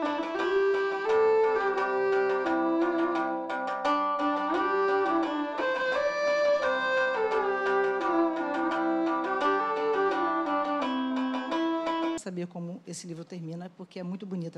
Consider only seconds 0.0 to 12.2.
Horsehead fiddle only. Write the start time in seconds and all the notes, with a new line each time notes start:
0.02 D4
0.19 E4
0.35 G4
1.05 A4
1.56 G4
1.76 G4
2.45 E4
4.22 D4
4.58 G4
5.10 E4
5.26 D4
5.61 C5
5.77 C5
5.96 D5
6.64 C5
7.17 A4
7.32 G4
8.02 E4
8.33 E4
8.39 D4
8.56 E4
9.26 G4
9.43 G4
9.60 A4
9.95 G4
10.11 E4
10.46 D4
10.80 C4
11.51 E4